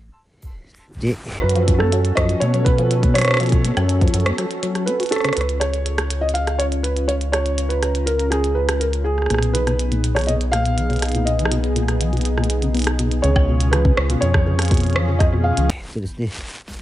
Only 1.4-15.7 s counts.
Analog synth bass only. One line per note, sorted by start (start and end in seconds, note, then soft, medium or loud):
1.43 2.12 F#2 medium
2.17 2.35 F#2 loud
2.42 3.72 B2 medium
3.77 4.09 F#2 medium
4.14 4.32 F#2 loud
5.37 9.28 C#2 medium
9.30 13.21 B1 medium
13.24 13.92 C#2 loud
13.97 14.16 C#2 loud
14.22 15.52 F2 medium
15.57 15.70 C#2 loud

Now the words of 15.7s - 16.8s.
とですね。